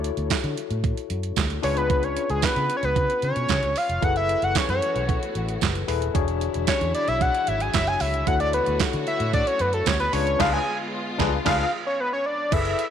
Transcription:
Already playing: E4 F#4 A4 C#5
0.04 closed hi-hat
0.17 D2, closed hi-hat
0.30 kick, snare, clap, closed hi-hat, tambourine
0.44 D3, closed hi-hat
0.57 closed hi-hat
0.71 A2, closed hi-hat
0.84 kick, closed hi-hat
0.97 closed hi-hat
1.10 F#2, closed hi-hat
1.23 closed hi-hat
1.36 D2, kick, snare, clap, closed hi-hat, tambourine
1.50 closed hi-hat
1.62 C#2 D4 F4 G#4 B4 C#5, open hi-hat
1.77 B4, closed hi-hat
1.90 kick, closed hi-hat
2.03 C#5, closed hi-hat
2.17 closed hi-hat
2.30 C#2 G#4, closed hi-hat
2.42 B4, kick, snare, clap, closed hi-hat, tambourine
2.56 C#3, closed hi-hat
2.70 closed hi-hat
2.77 C#5
2.83 C#2 B4, closed hi-hat
2.96 C#3, kick, closed hi-hat
3.10 closed hi-hat
3.22 C#3 C#5, closed hi-hat
3.36 B2, closed hi-hat
3.48 C#3, kick, snare, clap, closed hi-hat, tambourine
3.63 C#2, closed hi-hat
3.76 F5, open hi-hat
3.89 F1, closed hi-hat
4.01 F#1 E3 A3 B3 E4 F#4 G#4 A4 B4 F#5, kick, closed hi-hat
4.16 E5, closed hi-hat
4.29 closed hi-hat
4.42 F#1 F#5, closed hi-hat
4.55 C#5, muted fingered electric bass stroke, kick, snare, clap, closed hi-hat, tambourine
4.69 F#2 C#5, closed hi-hat
4.82 closed hi-hat
4.96 B1, closed hi-hat
5.09 kick, closed hi-hat
5.23 closed hi-hat
5.35 A1, closed hi-hat
5.49 closed hi-hat
5.61 F#1, kick, snare, clap, closed hi-hat, tambourine
5.75 closed hi-hat
5.88 D#1 E4 G#4 A4 B4, open hi-hat
6.02 closed hi-hat
6.14 E1 D3 F#3 D4 E4 F#4 G#4 C#5, kick, closed hi-hat
6.28 closed hi-hat
6.41 closed hi-hat
6.54 E1, closed hi-hat
6.67 C#5, muted fingered electric bass stroke, kick, snare, clap, closed hi-hat, tambourine
6.81 E2, closed hi-hat
6.95 D5, closed hi-hat
7.08 B1 E5, closed hi-hat
7.21 F#5, kick, closed hi-hat
7.35 closed hi-hat
7.47 G#1 E5, closed hi-hat
7.60 G#5, closed hi-hat
7.74 F#1 E5, kick, snare, clap, closed hi-hat, tambourine
7.87 G#5, closed hi-hat
8.00 C#2 E5, open hi-hat
8.14 closed hi-hat
8.27 D2 A3 E4 F#4 A4 C#5 F#5, kick, closed hi-hat
8.40 D5, closed hi-hat
8.53 B4, closed hi-hat
8.66 D2, closed hi-hat
8.79 muted fingered electric bass stroke, kick, snare, clap, closed hi-hat, tambourine
8.93 D3, closed hi-hat
9.07 E5, closed hi-hat
9.20 A2, closed hi-hat
9.33 D5, kick, closed hi-hat
9.47 C#5, closed hi-hat
9.59 F#2 B4, closed hi-hat
9.73 A4, closed hi-hat
9.86 D2 C#5, kick, snare, clap, closed hi-hat, tambourine
10.00 B4, closed hi-hat
10.12 C#2 G#3 B3 D4 F4 G#4 B4 C#5, open hi-hat
10.27 closed hi-hat
10.39 C#2 D4 F4 G#4 B4 F5, kick, snare, crash
10.53 G#5
11.18 C#2 D4 F4 G#4 B4, kick, snare
11.45 C#2 D4 F4 G#4 B4 F5, kick, snare, crash
11.60 F5
11.87 C#5
12.00 B4
12.13 C#5
12.26 D5
12.52 F#1 E4 G#4 A4 B4 E5, kick, closed hi-hat, crash
12.65 closed hi-hat
12.79 closed hi-hat

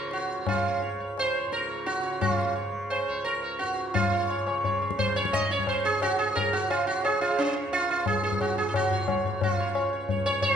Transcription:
Already playing: C#2 G#2 C#3 A#4 C#5
0.11 F#4, tabla te
0.37 C#3
0.47 F4, tabla na, tabla ge
0.65 C#5
0.82 C#5
0.91 C#2
1.00 C#5
1.18 C5, tabla na
1.35 C#5
1.45 G#2
1.52 A#4, tabla te
1.69 C#5
1.86 F#4, tabla te
1.99 C#3 C#5
2.21 F4, tabla na, tabla ge
2.38 C#5
2.53 C#3 C#5
2.90 C5, tabla na
3.07 C#2 C#5
3.24 A#4, tabla te
3.43 C#5
3.59 G#2 F#4, tabla te
3.94 G#2 F4 C#5, tabla tin, tabla ge
4.12 C#5
4.30 C#5, tabla na
4.46 C#3 C#5, tabla na
4.64 C#5, tabla tin, tabla ge
4.82 C#5, tabla na
4.91 tabla ke
4.99 C5, tabla tin, tabla ge
5.03 C#3
5.16 C#5, tabla na
5.25 tabla ke
5.33 D#5, tabla na, tabla ge
5.50 C#5, tabla te
5.56 C#2, tabla ge
5.67 C5, tabla na, tabla ge
5.85 G#4
6.02 F#4, tabla na
6.10 G#2
6.19 G#4
6.35 A#4, tabla tin, tabla ge
6.53 F#4, tabla na
6.62 C#3
6.70 F4, tabla na
6.87 F#4
7.05 G#4, tabla na
7.16 C#3
7.21 F4, tabla na
7.38 C#4, tabla na
7.56 C#5
7.67 C#2
7.72 F4, tabla tin
7.91 F4
8.06 G#4, tabla na, tabla ge
8.19 G#2
8.23 G#4, tabla te
8.32 tabla ge
8.41 F#4, tabla na, tabla ge
8.58 G#4, tabla te
8.69 C#3 G#4
8.74 F#4, tabla na, tabla ge
8.91 C#5, tabla ge
9.08 C#5, tabla na, tabla ge
9.25 C#3 C#5, tabla ge
9.41 F4, tabla tin, tabla ge
9.60 C#5
9.75 C#2 C#5, tabla na
9.93 C#5
10.09 C#5, tabla tin, tabla ge
10.26 G#2 C#5, tabla na
10.42 C5, tabla tin, tabla ge

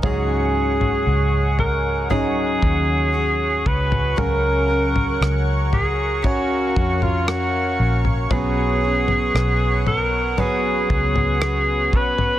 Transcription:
0.02 C#2 G#2 C#3 F#3 C#4 F#4 G#4 C#5 F#5 C#6, kick, floor tom
0.81 floor tom
1.07 C#2
1.59 A#4, floor tom
2.10 C#3 F#3 C#4 D#4 F#4 G#4, floor tom
2.62 D#2, kick
3.12 F#3 C#4 F#4 G#4
3.66 C#2 B4, kick
3.92 floor tom
4.16 C#2 C#3 F#3 C#4 F#4 A#4 F#5, floor tom
4.68 C#4 F#4 A#4
4.96 floor tom
5.21 C#2, cross-stick
5.73 G#4, floor tom
6.22 C#3 C#4 F#4 A#4 C#5 F5, kick, floor tom
6.76 F2, kick
7.02 F4, floor tom
7.28 C#4 F#4 A#4, cross-stick
7.79 A#1
8.05 floor tom
8.31 B1 F#3 B3 C#4 F#4 G#4 B4 F#5, kick, floor tom
8.84 C#4 F#4
9.08 floor tom
9.34 B1, cross-stick
9.87 A#4, floor tom
10.37 F#3 B3 C#4 F#4 G#4 B4, floor tom
10.90 C#2, kick
11.16 floor tom
11.41 B3 C#4 F#4 B4, cross-stick
11.93 B1 B4, kick
12.18 floor tom

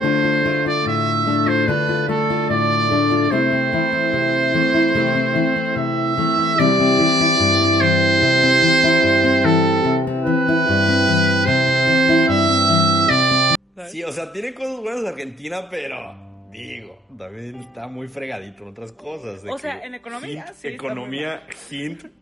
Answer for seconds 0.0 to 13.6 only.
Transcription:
Already playing: A3 C5
0.03 D3 D4 F4
0.24 F4
0.45 A3 F4
0.66 F4 D5
0.86 A2 E5
1.27 A3 D4
1.46 F4 C5
1.67 D3 D4 F4 B4
1.89 F4
2.08 A3 F4 A4
2.30 F4
2.50 A2 D5
2.91 A3 D4
3.11 F4
3.31 C3 A3 C4 E4 C5
3.52 C4
3.72 E3 E4
3.92 C4
4.13 C3
4.54 E3 A3
4.74 E4
4.94 C3 A3 C4 E4
5.15 C4
5.35 E3 E4
5.56 C4
5.76 C3 E5
6.17 E3 A3
6.39 E4
6.59 C3 E3 G3 C4 E4 D5
6.80 C4
6.99 E3
7.21 E4
7.39 G2
7.61 C4
7.81 E3 C5
8.22 C3
8.43 C4
8.62 E3
8.84 E4
9.03 G2
9.24 C4
9.44 E3 A4
9.85 C3
10.07 C4
10.25 E3 B4
10.48 E4
10.68 G2
10.88 C4
11.08 E3
11.46 C3 C5
11.68 C4
11.87 E3
12.09 E4
12.28 G2 E5
12.48 C4
12.69 E3
13.09 C3 D5
13.31 C4
13.50 E3

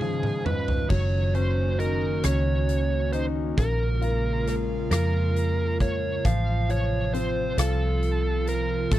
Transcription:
Already playing: C#2 G#2 C#3 D#3 G#3 C#4 F4 G#4
0.01 F3, high tom
0.23 mid tom
0.46 G#2 B4, mid tom
0.68 floor tom
0.90 F#1 D#3 F#3 A#3 C#4 F#4 C#5, kick, crash
1.34 C#4 C5, closed hi-hat
1.79 D#4 A#4, closed hi-hat
2.23 C#2 C#4 C#5, cross-stick, closed hi-hat
2.69 closed hi-hat
3.13 D#4 C5, closed hi-hat
3.57 A#1 C#3 G#3 A#3 F4 A#4, kick, closed hi-hat
4.01 F4, closed hi-hat
4.47 A#3, cross-stick, closed hi-hat
4.91 F2 F4 A#4, cross-stick, closed hi-hat
5.36 closed hi-hat
5.80 A#3 C#5, kick, closed hi-hat
6.24 A1 C3 F3 F4 F5, kick, closed hi-hat
6.69 F4 C#5, closed hi-hat
7.14 C4 C5, closed hi-hat
7.58 C2 F4 A4, cross-stick, closed hi-hat
8.03 closed hi-hat
8.47 A#4, closed hi-hat
8.91 A1 A3 A4, kick, closed hi-hat

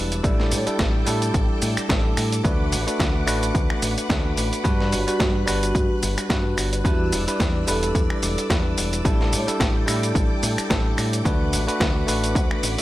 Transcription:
Already playing: E1 G3 D4 E4 B4 D5 E6
0.12 closed hi-hat, shaker
0.23 A1 G3 D4 E4 A4 G5 D6, kick, closed hi-hat, shaker
0.40 snare
0.52 A2, open hi-hat, shaker
0.66 G3 D4 E4 A4, muted fingered electric bass stroke, closed hi-hat, shaker
0.79 A1, kick, snare, closed hi-hat, shaker
1.06 A2 G3 D4 E4 A4, open hi-hat, shaker
1.22 closed hi-hat, shaker
1.34 A1, kick, closed hi-hat, shaker
1.62 A2, open hi-hat, shaker
1.77 finger snap, muted fingered electric bass stroke, closed hi-hat, shaker
1.89 A1 G3 D4 E4 A4, kick, snare, closed hi-hat, shaker
2.17 A2, finger snap, open hi-hat, shaker
2.32 closed hi-hat, shaker
2.43 D2 A3 D4 F#4 B4 F#5, kick, closed hi-hat, shaker
2.72 A1, open hi-hat, shaker
2.87 A3 D4 F#4 B4, muted fingered electric bass stroke, closed hi-hat, shaker
3.00 D2, kick, snare, closed hi-hat, shaker
3.26 A1 A3 D4 F#4 B4, finger snap, open hi-hat, shaker
3.43 closed hi-hat, shaker
3.55 D2, kick, closed hi-hat, shaker
3.70 finger snap
3.82 A1, open hi-hat, shaker
3.98 muted fingered electric bass stroke, closed hi-hat, shaker
4.09 D2 A3 D4 F#4 B4, kick, snare, closed hi-hat, shaker
4.37 A1, open hi-hat, shaker
4.53 closed hi-hat, shaker
4.64 G2 G3 D4 F#4 B4 F#6, kick, closed hi-hat, shaker
4.80 snare
4.92 G1 F#4, open hi-hat, shaker
5.07 G3 D4 F#4 B4, muted fingered electric bass stroke, closed hi-hat, shaker
5.20 G2, kick, snare, closed hi-hat, shaker
5.46 G1 G3 D4 F#4 B4, finger snap, open hi-hat, shaker
5.63 F#4, closed hi-hat, shaker
5.75 G2 F#4, kick, closed hi-hat, shaker
6.03 G1, open hi-hat, shaker
6.18 finger snap, muted fingered electric bass stroke, closed hi-hat, shaker
6.29 G2 G3 D4 F#4 B4, kick, snare, closed hi-hat, shaker
6.58 G1, finger snap, open hi-hat, shaker
6.73 closed hi-hat, shaker
6.84 E2 G3 D4 E4 F#4 B4 D5 E6, kick, closed hi-hat, shaker
7.12 E1, open hi-hat, shaker
7.27 G3 D4 E4 B4, muted fingered electric bass stroke, closed hi-hat, shaker
7.40 E2, kick, snare, closed hi-hat, shaker
7.67 E1 G3 D4 E4 A4 B4, open hi-hat, shaker
7.83 closed hi-hat, shaker
7.95 E2, kick, closed hi-hat, shaker
8.10 finger snap
8.22 E1, open hi-hat, shaker
8.38 muted fingered electric bass stroke, closed hi-hat, shaker
8.49 E2 G3 D4 E4 B4, kick, snare, closed hi-hat, shaker
8.77 E1, open hi-hat, shaker
8.93 closed hi-hat, shaker
9.04 A1 G3 D4 E4 A4 G5 D6, kick, closed hi-hat, shaker
9.21 snare
9.33 A2, open hi-hat, shaker
9.47 G3 D4 E4 A4, muted fingered electric bass stroke, closed hi-hat, shaker
9.60 A1, kick, snare, closed hi-hat, shaker
9.86 A2 G3 D4 E4 A4, finger snap, open hi-hat, shaker
10.03 closed hi-hat, shaker
10.15 A1, kick, closed hi-hat, shaker
10.43 A2, open hi-hat, shaker
10.58 finger snap, muted fingered electric bass stroke, closed hi-hat, shaker
10.69 A1 G3 D4 E4 A4, kick, snare, closed hi-hat, shaker
10.98 A2, finger snap, open hi-hat, shaker
11.13 closed hi-hat, shaker
11.25 D2 A3 D4 F#4 B4 F#5, kick, closed hi-hat, shaker
11.53 A1, open hi-hat, shaker
11.67 A3 D4 F#4 B4, muted fingered electric bass stroke, closed hi-hat, shaker
11.80 D2, kick, snare, closed hi-hat, shaker
12.06 A1 A3 D4 F#4 B4, open hi-hat, shaker
12.24 closed hi-hat, shaker
12.35 D2, kick, closed hi-hat, shaker
12.51 finger snap
12.63 A1, open hi-hat, shaker
12.78 A3 D4

